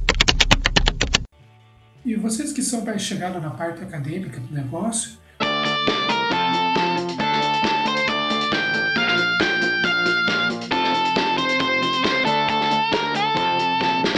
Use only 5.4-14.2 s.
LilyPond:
<<
  \new Staff \with { instrumentName = "Lead electric guitar" } { \time 4/4 \key d \minor \tempo 4 = 136 d''8 d''4 bes'8 a'4. r8 | a'4. c''8 d''4 g''4 | f''16 f''8. g''4 f''4. r8 | a'4. c''8 c''4 c''8 a'8 |
a'4 bes'8 a'2 r8 | }
  \new Staff \with { instrumentName = "Clean electric guitar" } { \clef bass \time 4/4 \key d \minor <d a>8 <d a>8 <d a>8 <d a>8 <f, c f>8 <f, c>8 <f, c>8 <f, c>8 | <d a d'>8 <d a>8 <d a>8 <d a>8 <d a>8 <d a>8 <d a>8 <d a>8 | <bes, f bes>8 <bes, f>8 <bes, f>8 <bes, f>8 <bes, f>8 <bes, f>8 <bes, f>8 <bes, f>8 | <f, c f>8 <f, c>8 <f, c>8 <f, c>8 <f, c>8 <f, c>8 <f, c>8 <d a d'>8 |
<d a>8 <d a>8 <d a>8 <d a>8 <f, c f>8 <f, c>8 <f, c>8 <f, c>8 | }
  \new Staff \with { instrumentName = "Fingered electric bass" } { \clef bass \time 4/4 \key d \minor d,4 c,4 f,4 f4 | d,4 d,4 d,4 a,,4 | bes,,4 bes,,4 bes,,4 bes,4 | f,,4 f,,4 f,,4 cis,8 d,8~ |
d,4 d,4 f,4 bes,,4 | }
  \new DrumStaff \with { instrumentName = "Drums" } \drummode { \time 4/4 <hh bd>8 hh8 <hh bd sn>8 hh8 <hh bd>8 hh8 <hh bd sn>8 hh16 hh16 | <hh bd>16 sn16 hh16 hh16 <hh bd sn>8 hh16 hh16 <hh bd>8 hh16 hh16 <hh bd sn>8 hh8 | <hh bd>16 sn16 hh8 <hh bd sn>8 hh8 <hh bd>8 hh8 <hh bd sn>8 hh16 hh16 | <hh bd>16 sn16 hh16 hh16 <hh bd sn>8 hh16 hh16 <hh bd>8 hh16 hh16 <hh bd sn>8 hh8 |
<hh bd>16 sn16 hh8 <hh bd sn>8 hh8 <hh bd>8 hh8 <bd sn>8 sn8 | }
>>